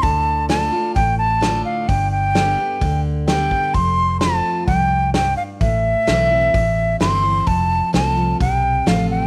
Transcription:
<<
  \new Staff \with { instrumentName = "Flute" } { \time 4/4 \key f \lydian \tempo 4 = 129 a''4 a''4 g''8 a''4 f''8 | g''8 g''2 r8 g''4 | c'''4 a''4 g''4 g''8 f''8 | e''2. c'''4 |
a''4 a''4 g''4 f''8 g''8 | }
  \new Staff \with { instrumentName = "Steel-string acoustic guitar" } { \time 4/4 \key f \lydian << { r4 <d a d' f'>8 <d' f'>8 r4 <d a d' f'>4 | r4 <d g b g'>8 <b g'>8 r4 <d g b g'>4 | r4 <f a c' f'>4 r2 | r4 <e a c' e'>8 <c' e'>8 r4 <e a c' e'>8 <c' e'>8 |
r4 <f a c' f'>8 <c' f'>8 r4 <f a c' f'>4 | } \\ { d2 a,2 | g,2 d2 | f,2 f,4 g,4 | a,2 e,2 |
f,2 c2 | } >> }
  \new Staff \with { instrumentName = "Fingered electric bass" } { \clef bass \time 4/4 \key f \lydian d,2 a,,2 | g,,2 d,2 | f,,2 c,2 | a,,4 b,,4 a,,4 g,,4 |
f,,4 c,4 b,,4 a,,4 | }
  \new DrumStaff \with { instrumentName = "Drums" } \drummode { \time 4/4 <hho bd>4 <hho sn>4 <hho bd>4 <hho sn>4 | <hho bd>4 <hho sn>4 <hho bd>4 <hho sn>8 bd8 | <hho bd>4 <hho sn>4 <hho bd>4 <hho sn>4 | <hho bd>4 <hho sn>4 <hho bd>4 <hho sn>4 |
<hho bd>4 <hho sn>4 <hho bd>4 <hho sn>4 | }
>>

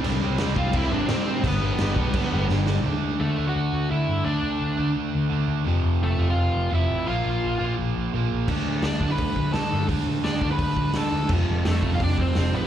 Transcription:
<<
  \new Staff \with { instrumentName = "Lead electric guitar" } { \time 4/4 \key d \dorian \tempo 4 = 170 r4. <f' f''>8 <e' e''>8 <d' d''>8 <c' c''>4 | <b b'>2. r4 | r4 <a a'>8. <fis' fis''>4~ <fis' fis''>16 <e' e''>4 | <d' d''>2 r2 |
r4 <a a'>8. <f' f''>4~ <f' f''>16 <e' e''>4 | <f' f''>2 r2 | r4 <d' d''>8. <b' b''>4~ <b' b''>16 <a' a''>4 | r4 <d' d''>8. <b' b''>4~ <b' b''>16 <a' a''>4 |
r4 <a a'>8. <f' f''>16 <d' d''>8 <c' c''>4 <b b'>8 | }
  \new Staff \with { instrumentName = "Overdriven electric guitar" } { \clef bass \time 4/4 \key d \dorian <c g c'>8 <c g c'>8 <c g c'>8 <c g c'>8 <c g c'>8 <c g c'>8 <c g c'>8 <c g c'>8 | <g, d g>8 <g, d g>8 <g, d g>8 <g, d g>8 <g, d g>8 <g, d g>8 <g, d g>8 <g, d g>8 | <d a d'>1 | <d a d'>1 |
<f, c f>1 | <bes, f bes>1 | <d a d'>1 | <d a d'>1 |
<f, c f>1 | }
  \new Staff \with { instrumentName = "Overdriven electric guitar" } { \clef bass \time 4/4 \key d \dorian <c g c'>8 <c g c'>8 <c g c'>8 <c g c'>8 <c g c'>8 <c g c'>8 <c g c'>8 <c g c'>8 | <g, d g>8 <g, d g>8 <g, d g>8 <g, d g>8 <g, d g>8 <g, d g>8 <g, d g>8 <g, d g>8 | <d a d'>4. <d a d'>4. <d a d'>4 | <d a d'>4. <d a d'>4. <d a d'>4 |
<f, c f>4. <f, c f>4. <f, c f>4 | <bes, f bes>4. <bes, f bes>4. <bes, f bes>4 | <d a d'>4. <d a d'>4. <d a d'>4 | <d a d'>4. <d a d'>4. <d a d'>4 |
<f, c f>4. <f, c f>4. <f, c f>4 | }
  \new Staff \with { instrumentName = "Picked electric bass" } { \clef bass \time 4/4 \key d \dorian c,8 c,8 c,8 c,8 c,8 a,,8 a,4 | g,,4 g,,8 b,,8 d,8 g,,8 g,,4 | d,8 d,8 d,8 d,8 d,8 d,8 d,8 g,8 | d,8 d,8 d,8 d,8 d,8 d,8 d,8 d,8 |
f,,8 f,,8 f,,8 f,,8 f,,8 f,,8 f,,8 a,,8 | bes,,8 bes,,8 bes,,8 bes,,8 bes,,8 bes,,8 bes,,8 bes,,8 | d,8 d,8 d,8 d,8 d,8 d,8 d,8 g,8 | d,8 d,8 d,8 d,8 d,8 d,8 d,8 d,8 |
f,,8 f,,8 f,,8 f,,8 f,,8 f,,8 f,,8 a,,8 | }
  \new DrumStaff \with { instrumentName = "Drums" } \drummode { \time 4/4 cymc4 <cymc sn>8 bd8 <cymc bd>4 <cymc sn>4 | <cymc bd>4 <cymc sn>8 bd8 <cymc bd>4 sn8 sn8 | r4 r4 r4 r4 | r4 r4 r4 r4 |
r4 r4 r4 r4 | r4 r4 r4 r4 | <cymc bd>4 <hho sn>8 bd8 <hho bd>8 bd8 <hho sn>4 | <hho bd>4 <hho sn>8 bd8 <hho bd>8 bd8 <hho sn>4 |
<cymc bd>4 <hho sn>8 bd8 <hho bd>8 bd8 <hho sn>4 | }
>>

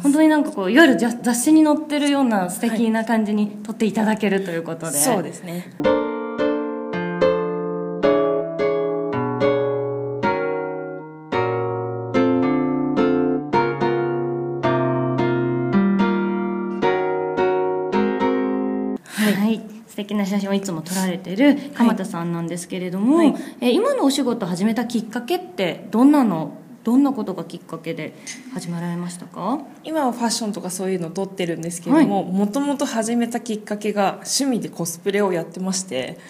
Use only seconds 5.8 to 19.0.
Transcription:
\new Staff \with { instrumentName = "Nylon-string guitar" } { \time 4/4 \key ees \lydian \tempo 4 = 109 << { <d' a' c''>4 <d' a' c''>4. <d' a' c''>4. | <d' gis' cis''>8 r8 <d' gis' cis''>4. <d' gis' cis''>4. | <des' ges' bes'>4. r8 <des' ges' bes'>4. <c' f' a'>8~ | <c' f' a'>4 <c' f' a'>8 r8 <ces' f' bes'>8 <ces' f' bes'>4. |
<bes ees' f'>4 <bes ees' f'>4. <bes ees' f'>4. | <des' ges' bes'>4 <des' ges' bes'>4 <c' ges' bes'>8 <c' ges' bes'>4. | } \\ { bes2 f2 | e2 b,2 | ees2 bes,2 | d2 des2 |
c2 g2 | ees2 aes2 | } >> }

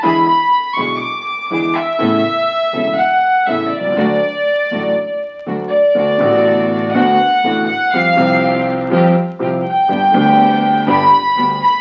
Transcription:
<<
  \new Staff \with { instrumentName = "Violin section" } { \time 4/4 \key d \major \tempo 4 = 122 b''8 b''4 cis'''8 d'''4 d'''8 e''8~ | e''2 fis''4 e''8 d''8~ | d''2. r8 d''8~ | d''2 fis''4. fis''8 |
f''4. r2 g''8~ | g''2 b''4. b''8 | }
  \new Staff \with { instrumentName = "String section" } { \time 4/4 \key d \major <d' e' gis'>8 r4 <d' e' gis'>8 r4 <d' e' gis'>8 r8 | <b cis' a'>8 r4 <b cis' a'>8 r4 <b cis' a'>8 r8 | <a d' fis'>8 r4 <a d' fis'>8 r4 <a d' fis'>8 r8 | <b d' fis'>8 <b d' fis'>4. <b d' fis'>8 r8 <b d' fis'>8 r8 |
<c' f' g'>8 <c' f' g'>4. <c' f' g'>8 r8 <c' f' g'>8 r8 | <b d' g'>8 <b d' g'>4. <b d' g'>8 r8 <b d' g'>8 r8 | }
  \new Staff \with { instrumentName = "Grand piano" } { \clef bass \time 4/4 \key d \major <e, d e gis b e'>8 r4 <b,, b, d gis b e'>8 r4 <e, d e gis b e'>8 r8 | <a,, a, cis a b e'>8 r4 <e,, e, cis a b e'>8 r4 <a,, a, cis a b e'>8 r32 b,,32 c,32 cis,32 | <d, d fis a fis'>8 r4 <a,, a, d fis a fis'>8 r4 <d, d fis a fis'>8 r8 | <d, d a b fis'>8 <a,, a, d a b fis'>4. <d, d a b fis'>8 r8 <a,, a, d a b fis'>8 r8 |
<f, f g c' g'>8 <c, c f g c' g'>4. <f, f g c' g'>8 r8 <c, c f g c' g'>8 r8 | <g,, g, d g b g'>8 <d, d g b g'>4. <g,, g, d g b g'>8 r8 <d, d g b g'>8 r8 | }
  \new Staff \with { instrumentName = "Upright bass" } { \clef bass \time 4/4 \key d \major e,16. r4 r32 b,,16. r4 r32 e,16. r8 r32 | a,,16. r4 r32 e,,16. r4 r32 a,,16. r16 b,,32 c,32 cis,32 | d,16. r4 r32 a,,16. r4 r32 d,16. r8 r32 | d,16. r32 a,,4~ a,,16. r32 d,16. r8 r32 a,,16. r8 r32 |
f,16. r32 c,4~ c,16. r32 f,16. r8 r32 c,16. r8 r32 | g,,16. r32 d,4~ d,16. r32 g,,16. r8 r32 d,16. r8 r32 | }
>>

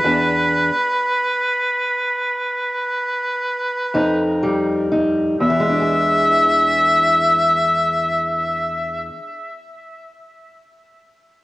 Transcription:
<<
  \new Staff \with { instrumentName = "Harmonica" } { \time 12/8 \key e \mixolydian \tempo 4. = 40 b'1~ b'4 r4 | e''1. | }
  \new Staff \with { instrumentName = "Steel-string acoustic guitar" } { \clef bass \time 12/8 \key e \mixolydian << { d'4 r2. r8 dis'8 g8 dis'8 | <e gis d' gis'>1. | } \\ { e,4 r2. r8 f,4. | e,1. | } >> }
>>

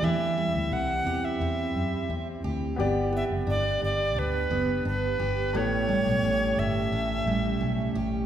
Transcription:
<<
  \new Staff \with { instrumentName = "Recorder" } { \time 4/4 \key g \major \tempo 4 = 87 e''4 fis''8. e''4. r8. | r8 e''8 d''8 d''8 b'4 b'4 | cis''4. e''2 r8 | }
  \new Staff \with { instrumentName = "Felt piano" } { \time 4/4 \key g \major <c' g' e''>2.~ <c' g' e''>8 r8 | <b g' d''>1 | <a g' cis''>1 | }
  \new Staff \with { instrumentName = "Ambient pad" } { \time 4/4 \key g \major << { g'1~ | g'1~ | g'1 | } \\ { <c' e'>1 | <b d'>1 | <a cis'>1 | } >> }
  \new Staff \with { instrumentName = "Steel-string acoustic guitar" } { \time 4/4 \key g \major <e g'>8 g8 c'8 g'8 c'4 c'8 g'8 | g'8 b8 d'8 g'8 d'8 b8 d'8 g'8 | <a, g'>8 g8 cis'8 g'8 cis'8 g8 cis'8 g'8 | }
  \new Staff \with { instrumentName = "Fingered electric bass" } { \clef bass \time 4/4 \key g \major e,8. d,16 c,8 e,8 e,8 fis,8 e,8 d,8 | g,,8. fis,,16 g,,8 g,,8 d,8 fis,,8 g,,8 g,,8 | a,,8. b,,16 a,,8 g,,8 a,,8 a,,8 b,,8 a,,8 | }
>>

